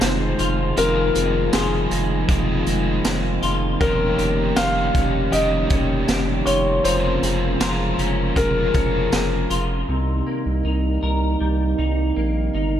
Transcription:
Already playing: F2 D#3 F3 G#3 C4 D#4 F4 G#4 C5
0.01 F1 C4, snare, closed hi-hat, tambourine
0.39 F1 F4, closed hi-hat
0.76 F1 F2 F3 A#3 C4 D#4 F4 G#4 A#4, closed hi-hat
1.15 F1 C4, closed hi-hat
1.53 F1 F3 C4 D#4 F4 G#4, snare, closed hi-hat, tambourine
1.91 F1 G#3, closed hi-hat
2.29 F1 F3 C4 D#4 G#4, kick, closed hi-hat
2.66 F1 G#3 C4 D#4 G#4, closed hi-hat
3.05 F1 C4, snare, closed hi-hat, tambourine
3.42 F1 F4, closed hi-hat
3.80 F1 F2 F3 G3 A#3 C#4 D#4 F4 G4 A#4 C#5, kick, closed hi-hat
4.18 F1 G4, closed hi-hat
4.56 F1 A#3 D#4 F4 G4 C#5 F5, snare, closed hi-hat, tambourine
4.94 F1 C#4, kick, closed hi-hat
5.31 F1 F3 A#3 D#4 G4 D#5, closed hi-hat
5.35 G4 C#5
5.70 F1 C#4, kick, closed hi-hat
6.08 F1 G4, snare, closed hi-hat, tambourine
6.45 F1 F4 C#5, closed hi-hat
6.84 F1 F2 C#3 F3 G#3 C#4 F4 G#4 A#4 C5, closed hi-hat
7.22 F1 G#4, closed hi-hat
7.60 F1 G#3 C#4 F4 G#4 A#4, snare, closed hi-hat, tambourine
7.98 F1 C#4, closed hi-hat
8.36 F1 F3 G#3 C#4 G#4 A#4, kick, closed hi-hat
8.74 F1 C#4 G#4 A#4, kick, closed hi-hat
9.12 F1 G#4, snare, closed hi-hat, tambourine
9.50 F1 F4, closed hi-hat
9.89 C2 C3 D#3 G3 A#3 D#4
10.27 A#3
10.46 C2
10.65 C2 D#4
11.03 C2 A#4
11.40 C2 G3
11.79 C2 D#4
12.16 A#1 A#3
12.54 G1 D#4

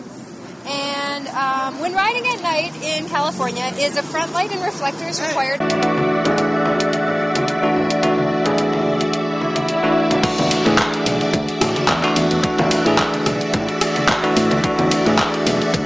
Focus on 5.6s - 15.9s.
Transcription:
Already playing: E3 A3 D4 F#4 D5 E5, downlifter
5.70 closed hi-hat, low conga
5.82 E3 A3 D4 F#4, closed hi-hat
5.98 muted conga, high conga
6.24 E3 A3 D4 G#4, closed hi-hat, muted conga, low conga
6.38 closed hi-hat
6.65 muted conga, high conga
6.80 closed hi-hat
6.93 closed hi-hat, muted conga
7.08 low conga
7.35 closed hi-hat, muted conga, high conga
7.48 closed hi-hat
7.62 E3 A3 D4 F#4, muted conga
7.76 low conga
7.90 closed hi-hat
8.03 E3 A3 D4 F#4, closed hi-hat, muted conga
8.18 high conga
8.30 muted conga
8.44 E3 A3 D4 G#4, closed hi-hat, low conga
8.58 closed hi-hat
8.73 muted conga
8.86 high conga
9.00 closed hi-hat, muted conga
9.13 closed hi-hat, swell
9.41 muted conga
9.55 closed hi-hat, high conga
9.68 closed hi-hat, muted conga
9.83 E3 A3 D4 F#4
10.10 closed hi-hat, muted conga, low conga
10.23 E3 A3 D4 F#4 D5 E5, muted fingered electric bass stroke, kick, closed hi-hat, crash, muted conga
10.38 E2, closed hi-hat, high conga, low conga
10.51 open hi-hat, ride
10.64 A2 E3 A3 D4 G#4, closed hi-hat, muted conga
10.78 kick, clap, closed hi-hat
10.94 closed hi-hat
11.06 B1, open hi-hat, ride, high conga
11.21 closed hi-hat, muted conga
11.33 D2, kick, closed hi-hat
11.48 closed hi-hat
11.61 A2, cross-stick, open hi-hat, ride, muted conga
11.76 muted fingered electric bass stroke, closed hi-hat, high conga
11.88 E2, kick, clap, closed hi-hat
12.03 E3 A3 D4 F#4, clap, closed hi-hat
12.16 E2, open hi-hat, ride, muted conga
12.31 E2, closed hi-hat
12.43 E3 A3 D4 F#4, muted fingered electric bass stroke, kick, closed hi-hat
12.58 E2, closed hi-hat, muted conga, high conga, low conga
12.71 open hi-hat, ride
12.85 A2 E3 A3 D4 G#4, closed hi-hat
12.98 kick, clap, closed hi-hat
13.14 closed hi-hat, muted conga
13.26 B1, kick, cross-stick, open hi-hat, ride, high conga
13.41 closed hi-hat
13.54 A2, kick, closed hi-hat, muted conga
13.69 closed hi-hat
13.81 cross-stick, open hi-hat, ride
13.96 closed hi-hat, high conga
14.08 kick, clap, closed hi-hat, muted conga
14.23 E3 A3 D4 F#4, closed hi-hat
14.36 A2, open hi-hat, ride
14.51 D2, closed hi-hat, muted conga
14.63 E3 A3 D4 F#4, kick, closed hi-hat
14.78 E2, closed hi-hat, high conga, low conga
14.91 open hi-hat, ride
15.05 A2 E3 A3 D4 G#4, closed hi-hat, muted conga
15.19 kick, clap, closed hi-hat
15.34 closed hi-hat
15.46 B1, open hi-hat, ride, muted conga, high conga
15.62 closed hi-hat
15.74 D2, kick, closed hi-hat

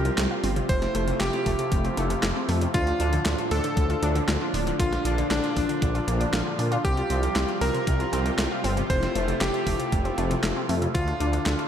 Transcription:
Already playing: C2 C3 F3 G3 F4 G4
0.05 C3, closed hi-hat
0.18 C2 C3, snare, clap, closed hi-hat
0.31 F4
0.44 G1 C4, open hi-hat
0.56 C3, closed hi-hat
0.69 F1 C3 F3 A3 E4 C5, kick, closed hi-hat
0.82 C4, snare, closed hi-hat
0.95 F1 A3, closed hi-hat
1.07 C3, closed hi-hat
1.20 F1 C3 G4, snare, clap, closed hi-hat
1.33 C4, closed hi-hat
1.46 F1 A3, kick, open hi-hat
1.59 C3, closed hi-hat
1.72 F1 C3, kick, closed hi-hat
1.85 C4, closed hi-hat
1.97 F1 A3, closed hi-hat
2.10 C3, closed hi-hat
2.23 F1 C3, snare, clap, closed hi-hat
2.36 C4
2.49 F2 A3, open hi-hat
2.61 C3, closed hi-hat
2.74 D2 A2 D3 D4 F4, kick, closed hi-hat
2.87 F4, closed hi-hat
3.00 D2 D4, closed hi-hat
3.13 D3, closed hi-hat
3.25 D2 D3, snare, clap, closed hi-hat
3.38 F4, closed hi-hat
3.51 D2 D4 A4, open hi-hat
3.64 D3, closed hi-hat
3.77 D2 D3, kick, closed hi-hat
3.90 F4, closed hi-hat
4.03 D2 D4, closed hi-hat
4.15 D3, closed hi-hat
4.28 D2 D3, snare, clap, closed hi-hat
4.41 F4
4.54 D1 D4, open hi-hat
4.67 D3, closed hi-hat
4.79 A#1 A#2 D3 D4 F4, kick, closed hi-hat
4.92 F4, snare, closed hi-hat
5.05 A#1 D4, closed hi-hat
5.18 D3, closed hi-hat
5.31 A#1 D3 D4, snare, clap, closed hi-hat
5.43 F4, closed hi-hat
5.56 A#1 D4, kick, open hi-hat
5.69 D3, closed hi-hat
5.82 A#1 D3, kick, closed hi-hat
5.95 F4, closed hi-hat
6.07 A#1 A#3, closed hi-hat
6.20 D4, closed hi-hat
6.33 A#1 F4, snare, clap, closed hi-hat
6.46 D3
6.59 A#2 D4, open hi-hat
6.72 F4, closed hi-hat
6.84 C2 C3 G3 G4, kick, closed hi-hat
6.97 F4, closed hi-hat
7.10 C2 C4, closed hi-hat
7.23 C3, closed hi-hat
7.36 C2 C3, snare, clap, closed hi-hat
7.49 F4, closed hi-hat
7.61 C2 C4 A#4, open hi-hat
7.74 C3, closed hi-hat
7.87 C2 C3, kick, closed hi-hat
8.00 F4, closed hi-hat
8.13 C2 C4, closed hi-hat
8.25 C3, closed hi-hat
8.38 C2 C3, snare, clap, closed hi-hat
8.51 F4
8.64 G1 C4, open hi-hat
8.77 C3, closed hi-hat
8.90 F1 C3 A3 E4 C5, kick, closed hi-hat
9.02 C4, snare, closed hi-hat
9.15 F1 A3, closed hi-hat
9.28 C3, closed hi-hat
9.41 F1 C3 G4, snare, clap, closed hi-hat
9.53 C4, closed hi-hat
9.66 F1 A3, kick, open hi-hat
9.79 C3, closed hi-hat
9.92 F1 C3, kick, closed hi-hat
10.05 C4, closed hi-hat
10.18 F1 A3, closed hi-hat
10.31 C3, closed hi-hat
10.43 F1 C3, snare, clap, closed hi-hat
10.56 C4
10.69 F2 A3, open hi-hat
10.82 C3, closed hi-hat
10.95 D2 A2 D3 D4 F4, kick, closed hi-hat
11.08 F4, closed hi-hat
11.20 D2 D4, closed hi-hat
11.33 D3, closed hi-hat
11.46 D2 D3, snare, clap, closed hi-hat
11.59 F4, closed hi-hat

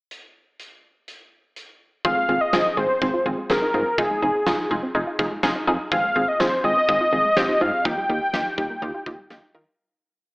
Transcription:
0.11 closed hi-hat
0.60 closed hi-hat
1.08 closed hi-hat
1.56 closed hi-hat
2.05 G#1 F3 C4 F4 G#4 F5, kick
2.17 G#3
2.29 G#1 C4 F4 G#4
2.41 D#5
2.53 G#1 C4 F4 G#4, snare
2.65 F3
2.77 G#1 G#3 C4 F4 G#4 C5
2.89 C4
3.02 G#1 C4 D#4 F4 G#4, kick
3.14 F4
3.26 G#1 F3 C4 F4 G#4
3.38 G#3
3.50 G#1 C4 F4 G#4 A#4, snare
3.62 D#4
3.74 G#2 C4 F4 G#4
3.98 F1 F3 D#4 F4 G#4, kick
4.10 G#3
4.22 F1 C4 D#4 F4 G#4
4.47 F1 D#4 F4 G#4, snare
4.59 F3
4.71 F1 G#3 D#4 F4 G#4
4.83 C4
4.95 F1 D#4 F4 G#4
5.07 F4
5.19 F1 F3 D#4 F4 G#4, kick
5.31 G#3
5.43 F1 C4 D#4 F4 G#4, snare
5.55 D#4
5.67 F2 D#4 F4 G#4
5.92 G#1 F3 C4 F4 G#4 F5, kick
6.04 G#3
6.16 G#1 C4 F4 G#4
6.28 D#5
6.40 G#1 C4 F4 G#4 C5, snare
6.52 F3
6.64 G#1 G#3 C4 F4 G#4 D#5
6.76 C4
6.88 G#1 C4 D#4 F4 G#4, kick
7.01 F4
7.13 G#1 F3 C4 F4 G#4
7.25 G#3
7.37 G#1 C4 F4 G4, snare
7.49 D#4
7.61 G#2 C4 F4 G#4 F5
7.85 D#2 F3 D#4 F4 G4 G5, kick
7.97 G3
8.09 D#2 A#3 D#4 F4 G4
8.33 D#2 D#4 F4 G4, snare
8.46 F3
8.58 D#2 G3 D#4 F4 G4, kick
8.70 A#3
8.82 D#2 D#4 F4 G4
8.94 F4
9.06 D#2 F3 D#4 F4 G4, kick
9.18 G3
9.30 D#2 A#3 D#4 F4 G4, snare
9.43 D#4
9.55 D#3 D#4 F4 A#4

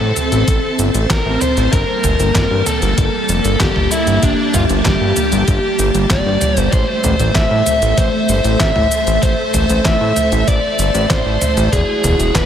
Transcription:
Already playing: C4 A4 C5 E5 A5
0.01 A2
0.16 closed hi-hat, mid tom, cabasa
0.32 A1, closed hi-hat, cabasa
0.48 A1, kick, closed hi-hat, cabasa
0.79 G1, closed hi-hat, cabasa
0.94 A1, closed hi-hat, cabasa
1.10 A1 A#4, kick, snare, clap, closed hi-hat, cabasa
1.26 A1
1.41 C5, closed hi-hat, mid tom, cabasa
1.57 A1, closed hi-hat, cabasa
1.73 G1 G3 A#3 G4 A#4, kick, closed hi-hat, cabasa
2.04 G1, closed hi-hat, mid tom, cabasa
2.20 G1, closed hi-hat, cabasa
2.35 G1, kick, snare, clap, closed hi-hat, cabasa
2.51 G2
2.66 A4, closed hi-hat, mid tom, cabasa
2.82 G1, closed hi-hat, cabasa
2.98 G1, kick, closed hi-hat, cabasa
3.29 F1, closed hi-hat, cabasa
3.45 G1, closed hi-hat, cabasa
3.60 G1 G4, kick, snare, clap, closed hi-hat, cabasa
3.76 G1, mid tom
3.91 E4, closed hi-hat, cabasa
4.07 G1, closed hi-hat, cabasa
4.23 G1 D4, kick, closed hi-hat, cabasa
4.54 G1 F4, closed hi-hat, mid tom, cabasa
4.69 G1, closed hi-hat, cabasa
4.85 G1 G4, kick, snare, clap, closed hi-hat, cabasa
5.01 G2
5.16 closed hi-hat, mid tom, cabasa
5.32 G1, closed hi-hat, cabasa
5.48 G1, kick, closed hi-hat, cabasa
5.79 G1, closed hi-hat, cabasa
5.95 G1, closed hi-hat, cabasa
6.10 G1 D5, kick, snare, clap, closed hi-hat, cabasa
6.26 G1
6.41 closed hi-hat, mid tom, cabasa
6.57 G1 C5, closed hi-hat, cabasa
6.72 A1 A3 A4 C5 E5, kick, closed hi-hat, cabasa
7.04 A1, closed hi-hat, mid tom, cabasa
7.19 A1, closed hi-hat, cabasa
7.35 A1 E5, kick, snare, clap, closed hi-hat, cabasa
7.51 A2
7.66 closed hi-hat, mid tom, cabasa
7.82 A1, closed hi-hat, cabasa
7.98 A1 C5, kick, closed hi-hat, cabasa
8.29 G1, closed hi-hat, cabasa
8.44 A1, closed hi-hat, cabasa
8.60 A1 E5, kick, snare, clap, closed hi-hat, cabasa
8.76 A1, mid tom
8.91 closed hi-hat, cabasa
9.07 A1, closed hi-hat, cabasa
9.23 A1 C5, kick, closed hi-hat, cabasa
9.54 A1, closed hi-hat, mid tom, cabasa
9.70 A1, closed hi-hat, cabasa
9.85 A1 E5, kick, snare, clap, closed hi-hat, cabasa
10.01 A2
10.16 closed hi-hat, mid tom, cabasa
10.32 A1, closed hi-hat, cabasa
10.48 A1 D5, kick, closed hi-hat, cabasa
10.79 G1, closed hi-hat, cabasa
10.94 A1, closed hi-hat, cabasa
11.10 A1 C5, kick, snare, clap, closed hi-hat, cabasa
11.26 A1
11.42 closed hi-hat, mid tom, cabasa
11.57 A1, closed hi-hat, cabasa
11.73 E1 E4 F#4 G#4, kick, closed hi-hat, cabasa
12.04 E1, closed hi-hat, mid tom, cabasa
12.20 E1, closed hi-hat, cabasa
12.35 E1 B4, kick, snare, clap, closed hi-hat, cabasa

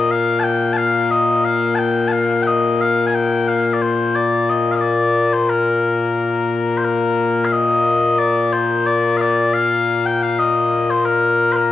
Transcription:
Already playing: A#2 A#3 D#5
0.11 F5
0.39 A5
0.44 G5
0.73 A5
0.77 F5
1.11 D#5
1.45 F5
1.75 G5 A5
2.08 A5
2.12 F5
2.42 G5
2.47 D#5
2.81 F5
3.06 G#5
3.15 G5
3.48 F5
3.73 D5
3.82 C5
4.16 D5
4.50 D#5
4.71 F5
4.75 D#5
4.81 D5
5.33 C5
5.49 A#4
6.77 C5
6.84 A#4
7.45 F5
7.52 D#5
8.18 D5
8.53 C5
8.86 D5
9.17 F5
9.21 D5
9.53 F5
10.06 G5
10.22 F5
10.39 D#5
10.90 C5
11.05 A#4
11.52 A#4 C5

